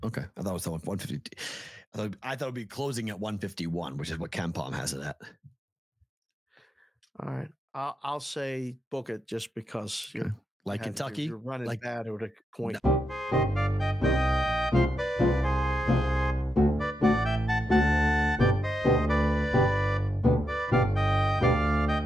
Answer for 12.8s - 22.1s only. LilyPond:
<<
  \new Staff \with { instrumentName = "Bandoneon" } { \time 4/4 \key c \minor \tempo 4 = 130 r8 <aes' c''>8 <c'' ees''>8 <d'' f''>8 <ees'' g''>8 <ees'' g''>4. | <c'' f''>8 <b' d''>4 <aes' c''>2 r8 | r8 <b' d''>8 <d'' fis''>8 <e'' g''>8 <fis'' a''>8 <fis'' a''>4. | <d'' g''>8 <c'' ees''>4 <b' d''>2 r8 |
r8 <b' d''>8 <d'' f''>8 <ees'' g''>4 <d'' f''>4 <ees'' g''>8 | }
  \new Staff \with { instrumentName = "Nylon-string guitar" } { \clef bass \time 4/4 \key c \minor <c ees g c' g'>8 r8 <c ees g c' g'>8 r4 <c ees g c' g'>8 r4 | <c f aes c' f'>8 r8 <c f aes c' f'>8 r4 <c f aes c' f'>8 r4 | <d a c' fis'>8 r8 <d a c' fis'>8 r4 <d a c' fis'>8 r4 | <b, d g b g'>8 r8 <b, d g b g'>8 r4 <b, d g b g'>8 r4 |
<b, d g b g'>8 r8 <b, d g b g'>8 r4 <b, d g b g'>8 r4 | }
  \new Staff \with { instrumentName = "Double bass" } { \clef bass \time 4/4 \key c \minor c,8 r8 g,,4. c,4 bes,,8 | c,8 r8 c,4. c,4. | d,8 r8 a,,4. d,4. | g,,8 r8 d,4. g,,4. |
d,8 r8 g,,4. d,4. | }
>>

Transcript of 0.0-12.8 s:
Okay. I thought it was 150. I thought, I thought it would be closing at 151, which is what KenPom has it at. All right. I'll, I'll say book it just because you're like Kentucky. You're, running like, bad at a point.